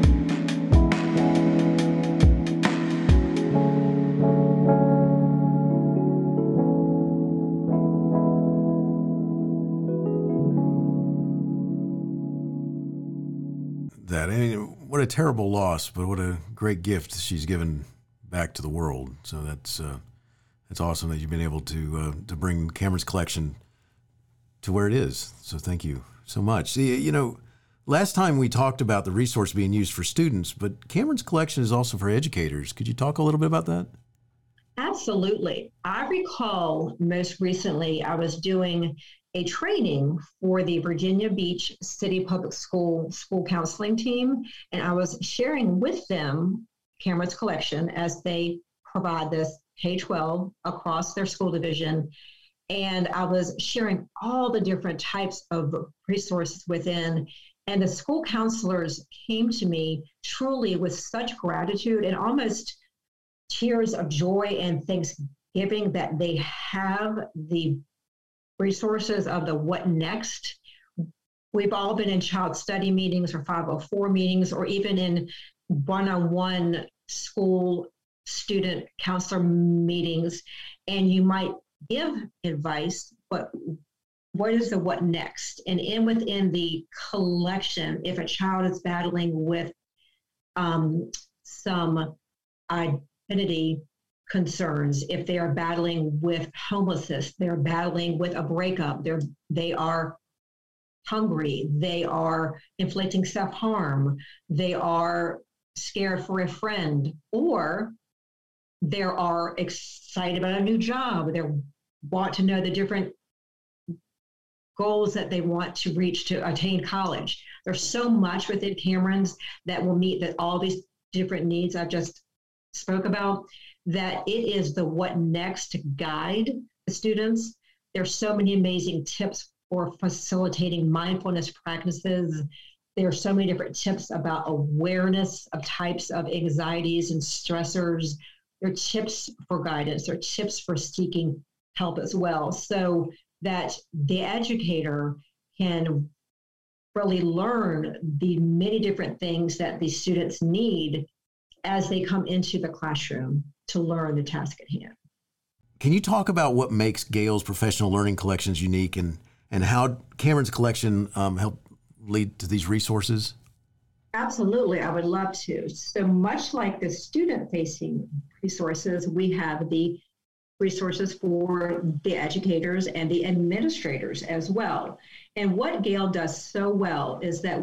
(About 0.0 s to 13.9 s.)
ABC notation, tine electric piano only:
X:1
M:4/4
L:1/16
Q:"Swing 16ths" 1/4=69
K:Dlyd
V:1 name="Tine electric piano"
z12 [B,E]2 [CF] [CG]- | [CG] z8 z [B,E] [CF]2 [EA]2 z | z12 z [FB] [CG] [B,E]- | [B,E] z12 z3 |]
V:2 name="Tine electric piano" clef=bass
[E,G,B,C]3 [E,G,B,E]2 [E,G,B,C]6- [E,G,B,C] z4 | [D,F,A,C]3 [D,F,A,C]2 [D,F,A,C]6- [D,F,A,C] z2 [E,G,B,C]2- | [E,G,B,C]3 [E,G,B,E]2 [E,G,B,E]6- [E,G,B,E] z4 | [D,F,A,C]16 |]